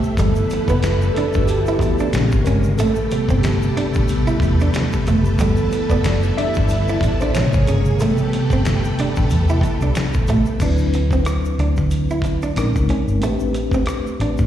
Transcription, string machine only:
Already playing: A3 G4 A4 E5
0.17 G3 E4 A4 B4
2.12 C#3 G#3 A#3
2.78 A3 G4 A4 B4
5.39 G3 E4 A4
7.34 A#3 G#4 C#5
7.99 A3 G4 A4 B4

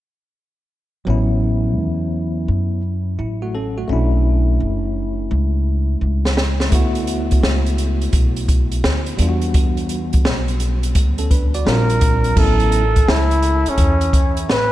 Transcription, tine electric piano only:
1.05 F#3 B3 C#4
1.10 E4
3.19 E4
3.42 A3 F#4
3.55 C#4 A4
3.78 A3 F#4
3.88 A3 C#4 D4
3.93 E4
6.70 A3 B3 E4
6.75 F#4
9.17 G3 B3 D4
9.22 F4
9.29 F#4
11.19 C#4 A4
11.31 D4 B4
11.55 F#4 D5
11.65 G3 C4 D4 F4
12.36 F#3 B3 C#4 E4

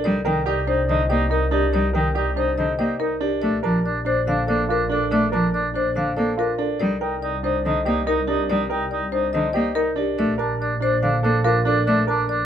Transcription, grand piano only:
Already playing: D4
0.25 A#4
0.46 G4
0.67 D4
1.09 G4
1.30 D#4
1.51 D4
1.93 A#4
2.15 G4
2.36 D4
2.79 G4
2.99 D#4
3.21 D4
3.63 A#4
4.05 D4
4.47 A4
4.69 F4
4.89 D4
5.32 A#4
5.74 D4
6.17 A4
6.37 F4
6.58 D4
7.01 A#4
7.43 D4
7.85 G4
8.07 D#4
8.28 D4
8.70 A#4
9.12 D4
9.54 G4
9.75 D#4
9.96 D4
10.38 A#4
10.80 D4
11.23 A4
11.44 F4
11.65 D4
12.07 A#4

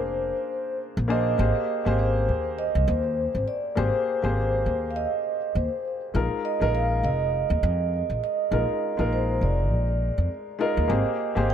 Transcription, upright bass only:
Already playing: F1
0.97 A#1
1.39 G#1
1.86 G#1
2.29 D#2
2.75 C2
2.88 D#2
3.35 G#1
3.77 G#1
4.24 G#1
4.66 D#2
5.55 D#2
6.15 A#1
6.61 A#1
7.03 F1
7.50 D#2
7.63 F2
8.10 A#1
8.52 A#1
8.99 A#1
9.41 F1
9.71 A#1
10.18 F2
10.77 D#2
10.90 G#1
11.37 G#1

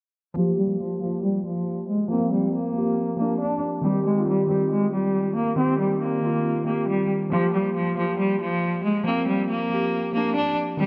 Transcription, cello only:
0.36 F3
0.58 G3
0.80 F3
1.01 F3
1.23 G3
1.45 F3
1.88 G#3
2.10 A#3
2.32 G3
2.53 A#3
3.19 A#3
3.40 D4
3.84 G3
4.06 G#3
4.28 G3
4.49 G3
4.71 G#3
4.93 G3
5.36 A#3
5.58 C4
5.79 G3
6.01 A#3
6.66 A#3
6.88 G3
7.32 F3
7.53 G3
7.75 F3
7.97 F3
8.19 G3
8.40 F3
8.84 G#3
9.06 A#3
9.27 G3
9.49 A#3
10.14 A#3
10.36 D4
10.79 G3

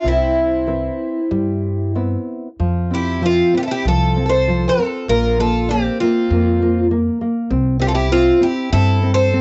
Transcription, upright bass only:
0.05 C2
1.31 G2
2.60 F2
3.85 C2
5.08 A#1
6.30 F2
7.51 C2
8.73 G2

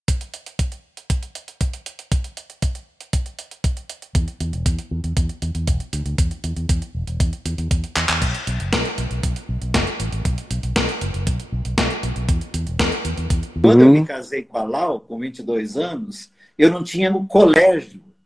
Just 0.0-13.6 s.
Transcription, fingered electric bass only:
4.15 E2
4.41 E2
4.53 E1
4.66 E2
4.91 E2
5.04 E2
5.17 E2
5.42 E2
5.55 E2
5.68 E1
5.93 D2
6.06 D2
6.18 E2
6.44 E2
6.57 E2
6.69 E2
6.95 E1
7.07 E1
7.20 E2
7.46 E2
7.58 E2
7.71 E2
7.96 E2
8.09 E2
8.22 B1
8.47 B1
8.60 F#1
8.73 B1
8.98 B1
9.11 B1
9.23 B1
9.49 B1
9.62 B1
9.74 F#1
10.00 A1
10.13 A1
10.25 B1
10.51 B1
10.63 B1
10.76 B1
11.02 F#1
11.14 F#1
11.27 B1
11.52 B1
11.65 B1
11.78 B1
12.03 B1
12.16 B1
12.29 E2
12.54 E2
12.67 E1
12.79 E2
13.05 E2
13.18 E2
13.30 E2
13.56 E2

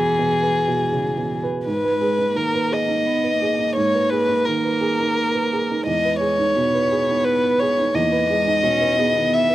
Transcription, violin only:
Already playing: G#4
1.66 B4
2.37 A#4
2.73 D#5
3.76 C#5
4.10 B4
4.45 A#4
5.86 D#5
6.21 C#5
7.24 B4
7.59 C#5
7.95 D#5
9.34 E5

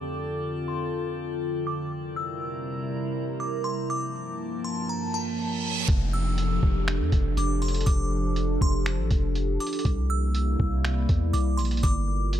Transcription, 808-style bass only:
5.88 F1
6.63 F1
7.00 F2
7.13 F1
7.37 F1
7.87 F1
8.61 F1
8.98 A1
9.11 F1
9.85 C2
10.60 C2
11.09 E2
11.34 C2
11.59 A#1
11.84 G1

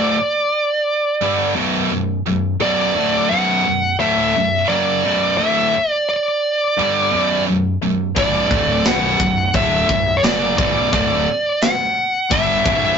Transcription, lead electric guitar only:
Already playing: D5
2.62 D5
3.29 F#5
4.00 E5
4.68 D5
5.37 E5
5.91 D5
6.09 D5
8.18 D5
8.86 F#5
9.56 E5
10.17 C#5
10.25 D5
10.58 D5
10.94 D5
11.62 F#5
12.32 E5

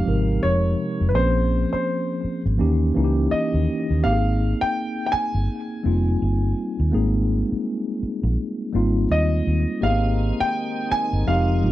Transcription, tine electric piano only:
Already playing: F3 G#3 C4 D#4 G4
0.05 C3 F3 G#3 D#4 A#4
1.13 F3 A#3 C4 C#4 G#4
2.58 E3 A#3 C#4 D#4 G4
2.94 E3 A#3 C#4 D#4 E4
3.04 G4
4.03 A#3 C4 D#4 G4
4.13 G#4
5.83 G3 A#3 C4 D#4 F4
6.91 G#3 A#3 C4 D#4 G#4
8.73 G3 A#3 C4 D#4 F4
9.81 A#3 B3 D#4 G4 G#4
9.89 C4
11.26 F3 G#3 C4 D#4 G4
11.62 C3 F3 G#3 D#4 F4

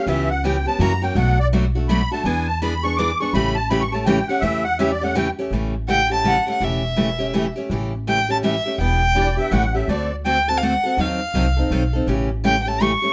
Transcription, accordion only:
0.08 E5
0.30 F#5
0.45 G5
0.67 A5
0.82 A#5
1.03 G5
1.17 F#5
1.39 D5
1.89 B5
2.12 A5
2.25 G#5
2.47 A5
2.61 B5
2.83 C#6
2.97 D6
3.20 C#6
3.34 B5
3.55 A5
3.70 B5
3.80 C#6
3.92 A5
4.05 G5
4.28 F#5
4.40 E5
4.64 F#5
4.79 E5
4.91 D5
5.04 F#5
5.17 G5
9.16 D5
9.38 E5
9.51 F#5
9.74 E5
9.89 D5

